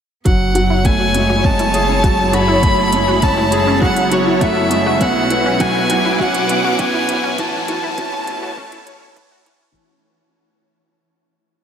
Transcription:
0.25 4.98 F#1 medium
0.25 0.53 F#3 medium
0.25 9.76 B3 medium
0.25 0.33 F#4 medium
0.25 0.87 F#5 medium
0.25 kick medium
0.25 closed hi-hat soft
0.25 riser medium
0.55 0.83 F#3 medium
0.55 0.63 F#4 medium
0.55 closed hi-hat medium
0.63 9.76 E4 medium
0.70 0.78 E4 medium
0.70 5.01 C#5 medium
0.85 1.13 A3 medium
0.85 0.90 F#4 medium
0.85 1.46 G#5 medium
0.85 kick medium
0.85 closed hi-hat soft
1.00 1.08 C#5 medium
1.14 1.32 G#3 medium
1.14 1.23 C#4 medium
1.14 closed hi-hat medium
1.29 1.41 F#4 medium
1.29 mid tom medium
1.44 1.73 G#3 medium
1.44 1.52 C#4 medium
1.44 2.35 A5 medium
1.44 kick medium
1.59 1.67 E4 loud
1.59 closed hi-hat soft
1.74 2.02 G#4 medium
1.74 closed hi-hat medium
1.89 2.00 C#4 medium
2.04 2.31 F#3 medium
2.04 2.12 F#4 loud
2.04 kick loud
2.04 closed hi-hat soft
2.33 2.62 F#3 medium
2.33 2.41 F#4 loud
2.33 3.24 B5 loud
2.33 closed hi-hat medium
2.48 2.56 E4 loud
2.63 2.91 A3 medium
2.63 2.68 F#4 medium
2.63 kick loud
2.63 closed hi-hat soft
2.78 2.86 C#5 medium
2.93 3.10 G#3 medium
2.93 3.01 C#4 medium
2.93 closed hi-hat medium
3.08 3.19 F#4 medium
3.22 3.51 G#3 medium
3.22 3.30 C#4 medium
3.22 3.81 A5 loud
3.22 kick medium
3.22 closed hi-hat soft
3.37 3.45 E4 loud
3.52 3.81 G#4 medium
3.52 closed hi-hat medium
3.67 3.79 C#4 loud
3.67 mid tom medium
3.82 4.10 F#3 medium
3.82 3.90 F#4 loud
3.82 4.14 F#5 loud
3.82 kick loud
3.96 closed hi-hat soft
4.11 4.40 F#3 medium
4.11 4.20 F#4 medium
4.11 4.43 C#5 medium
4.11 closed hi-hat medium
4.27 4.35 E4 loud
4.41 4.69 A3 loud
4.41 4.46 F#4 medium
4.41 5.03 E5 medium
4.41 kick loud
4.41 closed hi-hat soft
4.57 4.64 C#5 medium
4.70 4.88 G#3 medium
4.70 4.79 C#4 medium
4.70 closed hi-hat medium
4.86 4.98 F#4 loud
5.00 7.36 B1 medium
5.00 5.29 B3 medium
5.00 5.09 C#4 loud
5.00 5.62 F#5 medium
5.00 kick loud
5.00 closed hi-hat soft
5.16 5.24 E4 medium
5.30 5.59 B4 medium
5.30 closed hi-hat medium
5.46 5.57 C#4 loud
5.60 5.88 F#3 medium
5.60 5.68 F#4 loud
5.60 6.19 G#5 loud
5.60 kick loud
5.60 closed hi-hat soft
5.89 6.18 F#3 medium
5.89 5.98 F#4 medium
5.89 closed hi-hat medium
5.96 7.39 D6 medium
6.05 6.13 E4 loud
6.05 mid tom medium
6.20 6.48 C#4 loud
6.20 6.25 F#4 medium
6.20 6.81 F#5 medium
6.20 kick loud
6.34 6.42 C#5 medium
6.34 closed hi-hat soft
6.49 6.66 B3 medium
6.49 6.57 C#4 medium
6.49 closed hi-hat medium
6.64 6.76 F#4 loud
6.79 7.07 B3 medium
6.79 6.87 C#4 loud
6.79 7.41 G#5 loud
6.79 kick loud
6.79 closed hi-hat soft
6.94 7.02 E4 loud
7.09 7.37 B4 loud
7.09 closed hi-hat medium
7.24 7.35 C#4 loud
7.38 9.73 A1 medium
7.38 7.67 E3 loud
7.38 7.46 F#4 loud
7.38 9.17 A5 medium
7.38 kick loud
7.38 closed hi-hat soft
7.68 7.97 E3 loud
7.68 7.76 F#4 loud
7.68 closed hi-hat medium
7.83 7.91 E4 loud
7.97 8.26 C#4 loud
7.97 8.03 F#4 medium
7.97 9.77 C#5 medium
7.97 kick loud
7.97 closed hi-hat soft
8.13 8.21 C#5 medium
8.27 8.45 A3 medium
8.27 8.35 C#4 medium
8.27 closed hi-hat medium
8.42 8.54 F#4 loud
8.42 mid tom medium
8.57 8.86 A3 medium
8.57 8.65 C#4 loud
8.57 kick loud
8.72 8.80 E4 loud
8.72 closed hi-hat soft
8.87 9.15 C#5 loud
8.87 closed hi-hat medium
9.02 9.10 C#5 medium
9.16 9.44 E3 loud
9.16 9.21 B4 medium
9.16 kick loud
9.16 closed hi-hat soft
9.31 9.39 F#4 loud
9.46 9.74 E3 loud
9.46 9.54 C#4 medium
9.46 closed hi-hat medium
9.61 9.69 C#4 medium

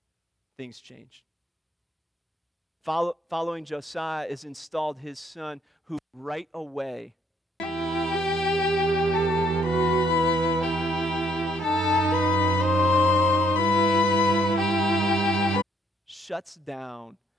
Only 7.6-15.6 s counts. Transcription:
7.61 11.64 E2 medium
7.61 8.15 E4 medium
7.61 9.16 G4 medium
7.61 9.16 G5 loud
8.14 9.67 G4 medium
9.14 9.64 A4 medium
9.14 9.64 A5 medium
9.63 10.13 F#4 medium
9.63 10.64 B4 medium
9.63 10.61 B5 medium
10.14 11.60 E4 medium
10.62 11.61 G4 medium
10.62 11.60 G5 medium
11.61 13.57 F#2 medium
11.61 12.59 D#4 medium
11.61 12.13 A4 medium
11.61 12.15 A5 medium
12.12 12.62 B4 medium
12.12 12.63 B5 medium
12.60 13.60 D#4 medium
12.60 13.57 C5 medium
12.60 13.58 C6 loud
13.56 15.63 G2 medium
13.56 14.07 E4 medium
13.56 14.56 B4 medium
13.56 14.57 B5 loud
14.08 15.54 E4 medium
14.58 15.57 G4 medium
14.58 15.55 G5 loud
15.53 15.63 B4 loud
15.53 15.63 B5 loud
15.58 15.63 D4 medium

